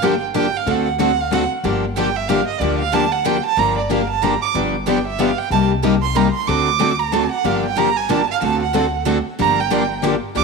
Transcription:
Already playing: G1
0.02 D3 F3 A#3 D4 G4 G5
0.34 D3 F3 A#3 D4 G4 G5
0.57 F5
0.66 D2 D3 A3 C4 F#4 A4
0.71 F#5
0.98 D3 A3 C4 F#4 A4 F#5
1.20 F5
1.31 D3 A3 C4 F#4 A4 F#5
1.64 G1 D3 F3 A#3 D4 G4
1.97 D3 F3 A#3 D4 G4 G5
2.16 E5
2.28 D3 F3 A#3 D4 G4 F5
2.47 D#5
2.60 D2 D3 F3 A#3 D4 G4 D5
2.79 F5
2.93 D3 F3 A#3 D4 G4 A5
3.12 F#5
3.25 D3 F3 A#3 D4 G4 G5
3.46 A5
3.57 G1 D3 F3 A#3 D4 G4 A#5
3.78 D5
3.89 D3 F3 A#3 D4 G4 F5
4.10 A5
4.23 D3 F3 A#3 D4 G4 A#5
4.42 D6
4.55 G1 D3 F3 B3 D4 G4
4.87 D3 F3 B3 D4 G4 G5
5.07 E5
5.19 D3 F3 B3 D4 G4 F5
5.38 G5
5.50 C2 C3 G3 A#3 D#4 G4 A5
5.83 C3 G3 A#3 D#4 G4
6.02 C6
6.15 C3 G3 A#3 D#4 G4 A#5
6.34 C6
6.47 D2 D3 A3 C4 F#4 A4 D6
6.80 D3 A3 C4 F#4 A4
6.99 A#5
7.12 D3 A3 C4 F#4 A4 A5
7.31 F#5
7.44 G1 D3 F3 A#3 D4 G4 F5
7.66 G5
7.77 D3 F3 A#3 D4 G4 A#5
7.97 G#5
8.09 D3 F3 A#3 D4 G4 A5
8.31 F5
8.42 D2 D3 A3 C4 F#4 A4 A5
8.63 F#5
8.74 D3 A3 C4 F#4 A4
9.06 D3 A3 C4 F#4 A4
9.39 G1 D3 F3 A#3 D4 G4 A#5
9.60 G5
9.70 D3 F3 A#3 D4 G4
10.02 D3 F3 A#3 D4 G4
10.35 D2 D3 F3 A#3 D4 G4 D6

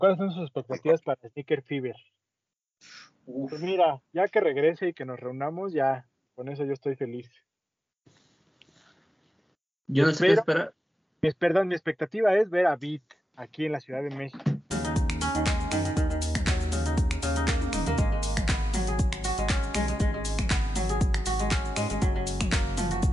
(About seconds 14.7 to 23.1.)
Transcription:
Already playing: D#2 B3
14.71 C#3, open hi-hat, mid tom, shaker
14.84 D#4, closed hi-hat, shaker
14.96 kick, closed hi-hat, shaker
15.10 finger snap, shaker
15.21 C#4, open hi-hat, shaker
15.35 D#2 D#3, closed hi-hat, shaker
15.46 G#3, kick, clap, closed hi-hat, shaker
15.60 shaker
15.71 F#2 D#3, finger snap, open hi-hat, mid tom, shaker
15.85 D#3, closed hi-hat, shaker
15.97 D#2 D#3, kick, closed hi-hat, shaker
16.10 D#3, shaker
16.22 open hi-hat, shaker
16.35 finger snap, kick, closed hi-hat, mid tom, shaker
16.47 F#3, kick, clap, closed hi-hat, shaker
16.61 shaker
16.72 C#3, open hi-hat, mid tom, shaker
16.86 D#4, closed hi-hat, shaker
16.98 kick, closed hi-hat, shaker
17.11 finger snap, shaker
17.23 D#2 C#3, open hi-hat, shaker
17.36 D#4, closed hi-hat, shaker
17.48 A#3, kick, clap, closed hi-hat, shaker
17.61 high tom, shaker
17.73 D#1 D#4, finger snap, open hi-hat, mid tom, shaker
17.86 D#2 A#3, closed hi-hat, mid tom, shaker
17.98 G#1 G#3, kick, closed hi-hat, shaker
18.12 G#3
18.23 open hi-hat, shaker
18.37 finger snap, kick, closed hi-hat, mid tom, shaker
18.49 B3, kick, clap, closed hi-hat, shaker
18.74 F#3, open hi-hat, mid tom, shaker
18.87 G#4, closed hi-hat, shaker
18.99 kick, closed hi-hat, shaker
19.13 finger snap, shaker
19.24 F#4, open hi-hat, shaker
19.38 G#1 G#3, closed hi-hat, shaker
19.49 C#4, kick, clap, closed hi-hat, shaker
19.63 shaker
19.74 B1 G#3, finger snap, open hi-hat, mid tom, shaker
19.88 G#3, closed hi-hat, shaker
20.00 G#1 G#3, kick, closed hi-hat, shaker
20.14 G#3
20.25 open hi-hat, shaker
20.39 finger snap, kick, closed hi-hat, mid tom, shaker
20.50 B3, kick, clap, closed hi-hat, shaker
20.76 F#3, open hi-hat, mid tom, shaker
20.89 G#4, closed hi-hat, shaker
21.01 kick, closed hi-hat, shaker
21.14 finger snap, shaker
21.26 G#1 F#4, open hi-hat, shaker
21.39 G#3, closed hi-hat, shaker
21.51 C#4, kick, clap, closed hi-hat, shaker
21.65 shaker
21.76 G#2 G#3, finger snap, open hi-hat, shaker
21.90 G#1 G#3, closed hi-hat, shaker
22.02 F#1 F#3, kick, closed hi-hat, shaker
22.16 F#3
22.27 open hi-hat, shaker
22.41 finger snap, kick, closed hi-hat, mid tom, shaker
22.52 A#3, kick, clap, closed hi-hat, shaker
22.77 F3, open hi-hat, mid tom, shaker
22.91 F#4, closed hi-hat, shaker
23.02 kick, closed hi-hat, shaker

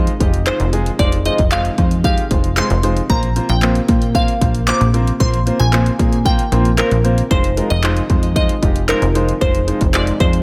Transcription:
Already playing: C3 D#3 F3 G#3 D#4 C5 D#5
0.07 closed hi-hat
0.20 F1 G#3 D#4 F4 G4, kick, closed hi-hat
0.34 closed hi-hat
0.46 G#3 D#4 F4 C5, clap, closed hi-hat
0.60 F1, closed hi-hat
0.73 G#3 D#4 F4 G#4, closed hi-hat
0.86 closed hi-hat
0.99 F1 G#3 D#4 F4 C5 D5, kick, closed hi-hat
1.12 closed hi-hat
1.25 G#3 D#4 F4 C5 D#5, closed hi-hat
1.38 F1, kick, closed hi-hat
1.51 G#3 D#4 F4 C5 F5, clap, closed hi-hat
1.65 closed hi-hat
1.78 F2 G#3 D#4 F4 C5, kick, closed hi-hat
1.91 closed hi-hat
2.04 G#3 D#4 F4 G4 F5, kick, closed hi-hat
2.18 closed hi-hat
2.31 F1 G#3 D#4 F4 C5, kick, closed hi-hat
2.44 closed hi-hat
2.57 G#3 D#4 F4 C5 C6, clap, closed hi-hat
2.70 F1, closed hi-hat
2.83 G#3 D#4 F4 C5, closed hi-hat
2.97 closed hi-hat
3.10 A#1 A#3 C4 F4 C5 A#5, kick, closed hi-hat
3.23 closed hi-hat
3.36 A#3 C4 F4 C5, closed hi-hat
3.49 A#1 G5, closed hi-hat
3.62 A#3 C4 F4 C5, clap, closed hi-hat
3.75 closed hi-hat
3.88 A#2 A#3 C4 F4 C5, kick, closed hi-hat
4.02 closed hi-hat
4.15 A#3 C4 F4 C5 F5, kick, closed hi-hat
4.28 closed hi-hat
4.41 A#1 A#3 C4 F4 C5, kick, closed hi-hat
4.55 closed hi-hat
4.67 A#3 C4 F4 C5 D6, clap, closed hi-hat
4.81 A#1, closed hi-hat
4.94 A#3 C4 F4 C5, closed hi-hat
5.07 closed hi-hat
5.20 A#1 D#3 A#3 C4 F4 C5 C6, kick, closed hi-hat
5.34 closed hi-hat
5.46 A#3 C4 F4 C5, closed hi-hat
5.60 A#1 G#5, closed hi-hat
5.73 A#3 C4 F4 C5, clap, closed hi-hat
5.86 closed hi-hat
5.99 A#2 A#3 C4 F4 G#4, kick, closed hi-hat
6.13 closed hi-hat
6.25 A#3 C4 F4 C5 G5, kick, closed hi-hat
6.39 closed hi-hat
6.52 A#1 A#3 C4 F4 C5, closed hi-hat
6.65 closed hi-hat
6.78 A#3 C4 F4 A#4 C5, clap, closed hi-hat
6.91 A#1, closed hi-hat
7.04 A#3 C4 F4 C5, closed hi-hat
7.18 closed hi-hat
7.31 F1 C3 F3 G#3 D#4 F4 C5, kick, closed hi-hat
7.44 closed hi-hat
7.57 G#3 D#4 F4 A#4, closed hi-hat
7.70 F1 D#5, closed hi-hat
7.83 G#3 D#4 F4 C5, clap, closed hi-hat
7.97 closed hi-hat
8.09 F2 G#3 D#4 F4 C5, kick, closed hi-hat
8.23 closed hi-hat
8.36 G#3 D#4 F4 C5 D#5, kick, closed hi-hat
8.49 closed hi-hat
8.62 F1 G#3 D#4 F4 G4, kick, closed hi-hat
8.76 closed hi-hat
8.88 G#3 D#4 F4 A#4 C5, clap, closed hi-hat
9.02 F1, closed hi-hat
9.15 G#3 D#4 F4 C5, closed hi-hat
9.29 closed hi-hat
9.41 F1 G#3 D#4 F4 C5, kick, closed hi-hat
9.55 closed hi-hat
9.67 G#3 D#4 F4 C5, closed hi-hat
9.81 F1, kick, closed hi-hat
9.94 G#3 D#4 F4 C5 D5, clap, closed hi-hat
10.07 closed hi-hat
10.20 F2 G#3 D#4 F4 C5, kick, closed hi-hat
10.33 closed hi-hat

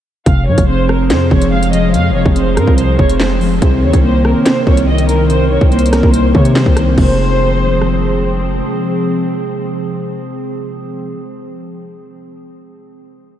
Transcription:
0.26 F1 C3 F3 C4 G#4 F5, kick, closed hi-hat
0.47 G#2 F3 C#5
0.58 F1, kick, closed hi-hat
0.68 C4 C5
0.89 A#4 C5, cross-stick
1.10 F2 C3 C5, snare, clap, closed hi-hat
1.31 F1 F3 C#5, kick
1.42 closed hi-hat
1.52 G#3 F5
1.63 closed hi-hat
1.73 F3 D#5, closed hi-hat
1.94 F2 C3 F5, closed hi-hat
2.10 F1
2.15 F3 C#5
2.26 F1, kick
2.36 C4 C5, closed hi-hat
2.57 G#2 A#4 C5, cross-stick, closed hi-hat
2.67 C2, kick
2.78 C3 C5, closed hi-hat
2.99 F1 F3 C#5, kick
3.09 closed hi-hat
3.20 G#3 C5, snare, clap
3.41 F3, open hi-hat
3.62 C2 C3 D#3 A#4 C5, kick, closed hi-hat
3.83 D#2 D#3 C#5
3.93 C2, kick, closed hi-hat
4.04 A#3 C5
4.25 C4 A#4, cross-stick
4.46 C3 C5, snare, clap, closed hi-hat
4.67 C2 D#3 C#5, kick
4.77 closed hi-hat
4.88 G3 D#5
4.98 closed hi-hat
5.09 D#3 A#4, closed hi-hat
5.30 C3 C5, closed hi-hat
5.51 D#3 C#5
5.61 C2, kick
5.72 A#3 C5, closed hi-hat
5.79 closed hi-hat
5.86 closed hi-hat
5.93 C4 A#4, cross-stick, snare, closed hi-hat
6.03 C2, kick
6.14 C3 C5, closed hi-hat
6.35 C3 D#3 C#5, kick
6.45 closed hi-hat
6.56 G3 C5, snare, clap
6.66 C2, kick
6.77 D#3, cross-stick, closed hi-hat
6.92 C3
6.96 F1 F3 G#3 C4 G#4 C5, kick, crash
7.04 C4
7.81 cross-stick

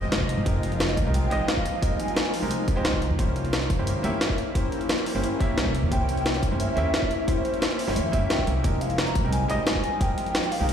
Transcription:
Already playing: F3 G#3 A#3 C4 D#4 F4 G4 A#4 C5 D#5
0.12 F1, snare, closed hi-hat
0.21 kick
0.29 closed hi-hat
0.38 G#1
0.45 F1 G#3 C4 D#4 G4 A#4 D#5, kick, closed hi-hat
0.63 closed hi-hat
0.72 closed hi-hat
0.80 snare, closed hi-hat
0.89 closed hi-hat
0.97 kick, closed hi-hat
1.05 C2 G#3 C4 D#4 G4 A#4
1.14 G5, closed hi-hat
1.30 G#1 G#3 C4 D#4 G4 D#5, closed hi-hat
1.48 F5, snare, closed hi-hat
1.57 kick
1.66 closed hi-hat
1.81 G3 G#3 C4 D#4 A#4 D#5, kick, closed hi-hat
2.00 G#5, closed hi-hat
2.08 closed hi-hat
2.16 snare, closed hi-hat
2.25 closed hi-hat
2.34 open hi-hat
2.42 C2 G#3 C4 D#4 G4 A#4
2.51 closed hi-hat
2.68 kick, closed hi-hat
2.76 G#3 C4 D#4 G4 C5
2.85 C2, snare, closed hi-hat
2.93 kick
3.02 C#4 E4, closed hi-hat
3.10 E2
3.18 C2 A#3 C#4 E4 G4 C5, kick, closed hi-hat
3.36 closed hi-hat
3.45 closed hi-hat
3.53 snare, closed hi-hat
3.62 closed hi-hat
3.70 kick, closed hi-hat
3.78 G1 A#3 C#4 E4 G4 C5
3.87 closed hi-hat
4.03 E2 A#3 C#4 E4 G4 E5, closed hi-hat
4.21 snare, closed hi-hat
4.30 kick
4.38 closed hi-hat
4.54 A#3 C#4 E4 G4 C5, kick, closed hi-hat
4.72 closed hi-hat
4.81 closed hi-hat
4.89 snare, closed hi-hat
4.98 closed hi-hat
5.06 open hi-hat
5.14 G1 A#3 C#4 E4 G4 C5
5.24 closed hi-hat
5.39 A#3 C#4 E4 G4 E5, kick, closed hi-hat
5.57 C2, snare, closed hi-hat
5.66 kick
5.75 closed hi-hat
5.83 E2
5.91 C2 A#3 C#4 E4 G4 C5 G5, kick, closed hi-hat
6.09 closed hi-hat
6.17 closed hi-hat
6.26 snare, closed hi-hat
6.34 closed hi-hat
6.43 kick, closed hi-hat
6.51 G1 A#3 C#4 E4 G4 C5
6.60 E5, closed hi-hat
6.76 E2 A#3 C#4 E4 G4 E5, closed hi-hat
6.94 snare, closed hi-hat
7.02 kick
7.11 closed hi-hat
7.27 A#3 C#4 E4 G4 C5, kick, closed hi-hat
7.45 closed hi-hat
7.54 closed hi-hat
7.62 snare, closed hi-hat
7.71 closed hi-hat
7.79 open hi-hat
7.87 G1 A#3 C#4 E4 G4 C5, snare
7.96 E2 E5, closed hi-hat
8.12 G1 A#3 C#4 E4 G4 E5, kick, closed hi-hat
8.30 G5, snare, closed hi-hat
8.39 kick
8.47 C2, closed hi-hat
8.63 F1 F3 G#3 A#3 C4 D#4 F4 G4 A#4 D#5, kick, closed hi-hat
8.81 F5, closed hi-hat
8.90 closed hi-hat
8.98 A#5, snare, closed hi-hat
9.07 closed hi-hat
9.15 kick, closed hi-hat
9.23 C2 G#3 C4 D#4 G4 A#4
9.32 G#5, closed hi-hat
9.48 G#1 G3 G#3 C4 D#4 D#5, closed hi-hat
9.66 G#5, snare, closed hi-hat
9.75 kick
9.84 closed hi-hat
9.99 G#3 C4 D#4 G4 A#4 G5, kick, closed hi-hat
10.18 closed hi-hat
10.26 closed hi-hat
10.35 snare, closed hi-hat
10.43 closed hi-hat
10.51 F5, open hi-hat
10.60 C2 G#3 C4 D#4 G4 A#4
10.69 closed hi-hat

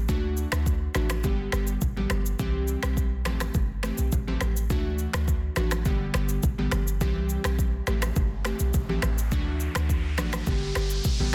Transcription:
Already playing: A1
0.08 D2 E3 A3 D4 F#4, kick, low conga, shaker
0.37 shaker
0.52 D2 E3 A3 D4 F#4, finger snap, cross-stick, shaker
0.66 kick, shaker
0.95 A1 E3 A3 D4 F#4, finger snap, cross-stick, high conga, shaker
1.10 finger snap, cross-stick, high conga, shaker
1.24 G1 D3 G3 B3 G4, kick, low conga, shaker
1.52 G1 D3 G3 B3 G4, finger snap, cross-stick, shaker
1.67 shaker
1.81 A1, kick, low conga, shaker
1.96 D3 G3 B3 G4, high conga
2.10 G1, finger snap, cross-stick, high conga, shaker
2.26 shaker
2.39 C2 E3 G3 C4 G4, kick, low conga, shaker
2.68 shaker
2.83 B1 E3 G3 C4 G4, finger snap, cross-stick, shaker
2.97 kick, shaker
3.25 A1 E3 A3 C4 G4, finger snap, cross-stick, high conga, shaker
3.40 finger snap, cross-stick, high conga, shaker
3.54 G1, kick, low conga, shaker
3.83 E3 A3 C4 G4, finger snap, cross-stick, shaker
3.98 B1, shaker
4.12 A1, kick, low conga, shaker
4.27 E3 A3 C4 G4, high conga
4.41 A1, finger snap, cross-stick, high conga, shaker
4.57 shaker
4.70 D2 E3 A3 D4 F#4, kick, low conga, shaker
4.99 shaker
5.13 D2 E3 A3 D4 F#4, finger snap, cross-stick, shaker
5.28 kick, shaker
5.56 A1 E3 A3 D4 F#4, finger snap, cross-stick, high conga, shaker
5.71 finger snap, cross-stick, high conga, shaker
5.85 G1 D3 G3 B3 G4, kick, low conga, shaker
6.14 G1 D3 G3 B3 G4, finger snap, cross-stick, shaker
6.29 shaker
6.43 A1, kick, low conga, shaker
6.58 D3 G3 B3 G4, high conga
6.71 G1, finger snap, cross-stick, high conga, shaker
6.88 shaker
7.01 C2 E3 G3 C4 G4, kick, riser, low conga, shaker
7.29 shaker
7.44 B1 E3 G3 C4 G4, finger snap, cross-stick, shaker
7.59 kick, shaker
7.87 A1 E3 A3 C4 G4, finger snap, cross-stick, high conga, shaker
8.02 finger snap, cross-stick, high conga, shaker
8.16 G1, kick, low conga, shaker
8.45 E3 A3 C4 G4, finger snap, cross-stick, shaker
8.59 B1, shaker
8.74 A1, kick, low conga, shaker
8.89 E3 A3 C4 G4, high conga
9.02 A1, finger snap, cross-stick, high conga, shaker
9.18 shaker
9.31 D2 E3 A3 D4 F#4, kick, low conga, shaker
9.60 shaker
9.75 D2 E3 A3 D4 F#4, finger snap, cross-stick, shaker
9.89 kick, shaker
10.18 A1 E3 A3 D4 F#4, finger snap, cross-stick, high conga, shaker
10.33 finger snap, cross-stick, high conga, shaker
10.47 G1 D3 G3 B3 G4, kick, low conga, shaker
10.75 G1 D3 G3 B3 G4, finger snap, cross-stick, shaker
10.90 shaker
11.04 kick, low conga, shaker
11.20 A1 D3 G3 B3 G4, high conga

